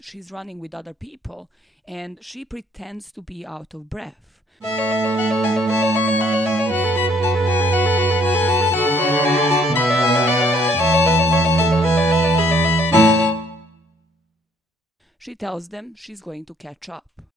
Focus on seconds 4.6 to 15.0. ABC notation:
X:1
M:4/4
L:1/16
Q:1/4=116
K:A
V:1 name="Violin"
e4 f2 g2 a2 c'2 f2 g2 | f2 b2 a2 g2 f4 g2 a2 | f4 g2 a2 b2 g2 f2 g2 | a6 a2 g2 a2 b4 |
a2 z12 z2 |]
V:2 name="Violin"
e c e c e c e c e c e c e c e c | F A F A F A F A F A F A F A F A | F A F A F A F A B d B d B d B d | e c e c e c e c e d e d e d e d |
c2 z12 z2 |]
V:3 name="Viola"
A8 c8 | B16 | A2 c2 d4 e4 d4 | c2 B2 c2 A2 B4 G2 z2 |
E2 z12 z2 |]
V:4 name="Cello" clef=bass
A,,16 | F,,16 | D,8 B,,8 | E,,12- E,,2 z2 |
A,,2 z12 z2 |]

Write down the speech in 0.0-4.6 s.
She's running with other people, and she pretends to be out of breath.